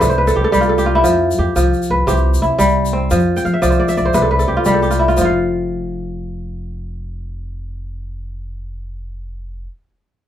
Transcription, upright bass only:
0.02 0.34 C2 loud
0.36 0.44 C2 loud
0.53 1.02 C2 medium
1.04 1.37 F2 medium
1.39 1.47 F2 medium
1.56 1.72 C2 medium
1.90 2.06 C2 medium
2.08 2.40 C2 loud
2.42 2.50 C2 medium
2.59 3.08 C2 medium
3.11 3.43 F2 medium
3.46 3.53 F2 medium
3.63 3.79 C2 medium
3.97 4.13 C2 medium
4.14 4.46 C2 loud
4.49 4.57 C2 medium
4.66 5.15 C2 medium
5.18 9.66 F1 medium

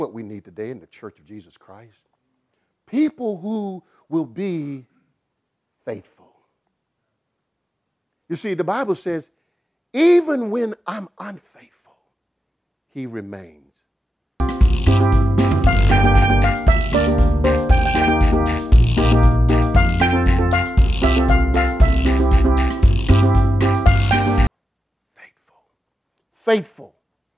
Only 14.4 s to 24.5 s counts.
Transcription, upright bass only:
14.61 14.72 C2 medium
14.86 15.49 G2 loud
15.64 16.48 G1 loud
16.67 16.78 D2 medium
16.92 17.55 D2 medium
17.69 18.53 D#2 medium
18.72 18.83 A#1 medium
18.98 19.61 A#1 medium
19.74 20.58 F2 loud
20.77 20.89 C2 medium
21.03 21.66 C2 loud
21.80 22.64 C2 loud
22.83 22.94 G2 medium
23.09 23.72 G2 loud
23.86 24.47 G2 medium

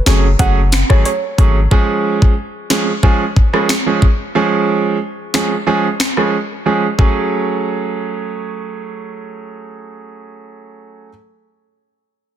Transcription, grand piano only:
0.06 0.25 F#3 medium
0.06 0.26 A3 medium
0.06 0.26 C#4 medium
0.06 0.26 G#4 medium
0.39 0.58 F#3 medium
0.39 0.58 A3 medium
0.39 0.59 C#4 medium
0.39 0.59 G#4 loud
0.90 1.07 F#3 medium
0.90 1.07 A3 medium
0.90 1.07 C#4 medium
0.90 1.07 G#4 medium
1.38 1.57 F#3 medium
1.38 1.57 A3 medium
1.38 1.57 C#4 medium
1.38 1.58 G#4 medium
1.71 2.32 F3 medium
1.71 2.32 G#3 medium
1.71 2.32 C#4 medium
1.71 2.32 G#4 loud
2.70 2.89 F3 medium
2.70 2.89 G#3 medium
2.70 2.89 C#4 medium
2.70 2.89 G#4 medium
3.03 3.22 F3 medium
3.03 3.22 G#3 medium
3.03 3.22 C#4 medium
3.03 3.22 G#4 medium
3.53 3.71 F3 medium
3.53 3.71 G#3 medium
3.53 3.71 C#4 medium
3.53 3.71 G#4 medium
3.86 4.04 F3 medium
3.86 4.04 G#3 medium
3.86 4.04 C#4 medium
3.86 4.04 G#4 medium
4.35 4.96 F3 medium
4.35 4.96 G#3 medium
4.35 4.96 C#4 medium
4.35 4.96 G#4 medium
5.34 5.53 F3 medium
5.34 5.53 G#3 medium
5.34 5.53 C#4 medium
5.34 5.53 G#4 medium
5.67 5.86 F3 medium
5.67 5.86 G#3 medium
5.67 5.86 C#4 medium
5.67 5.86 G#4 loud
6.17 6.34 F3 medium
6.17 6.35 G#3 medium
6.17 6.35 C#4 medium
6.17 6.35 G#4 medium
6.66 6.85 F3 medium
6.66 6.85 G#3 medium
6.66 6.85 C#4 medium
6.66 6.85 G#4 medium
6.98 11.08 F#3 medium
6.98 11.08 A3 medium
6.98 11.09 C#4 medium
6.98 11.09 G#4 medium

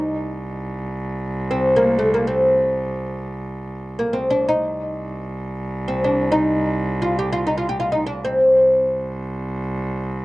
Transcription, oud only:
0.00 0.87 D#4 medium
1.51 1.78 C4 medium
1.76 1.98 A#3 medium
1.99 2.14 A3 medium
2.14 2.27 A#3 medium
2.27 3.18 C4 medium
3.99 4.15 A#3 medium
4.13 4.30 C4 medium
4.30 4.48 D4 medium
4.49 5.29 D#4 medium
5.88 6.04 C4 medium
6.04 6.31 D4 medium
6.32 6.98 D#4 medium
7.02 7.18 F4 medium
7.19 7.32 G4 medium
7.33 7.46 F4 medium
7.47 7.57 D#4 medium
7.58 7.68 F4 medium
7.69 7.79 G4 medium
7.80 7.92 F4 medium
7.92 8.06 D#4 medium
8.06 8.23 D4 medium
8.25 9.37 C4 medium

